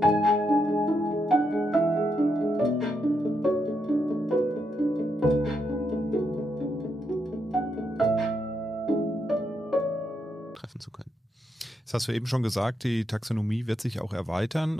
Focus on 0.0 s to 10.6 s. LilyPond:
<<
  \new Staff \with { instrumentName = "Felt piano" } { \time 3/4 \key a \major \tempo 4 = 68 gis''4. fis''8 e''4 | d''4 cis''4 b'4 | b'4 a'4 r8 fis''8 | e''4. d''8 cis''4 | }
  \new Staff \with { instrumentName = "Felt piano" } { \time 3/4 \key a \major gis,16 gis16 d'16 gis16 e'16 gis16 d'16 gis16 e'16 gis16 d'16 gis16 | b,16 a16 d'16 a16 fis'16 a16 d'16 a16 fis'16 a16 d'16 a16 | d,16 a16 cis'16 a16 fis'16 a16 cis'16 a16 fis'16 a16 cis'16 a16 | a,4 <gis cis' e'>2 | }
>>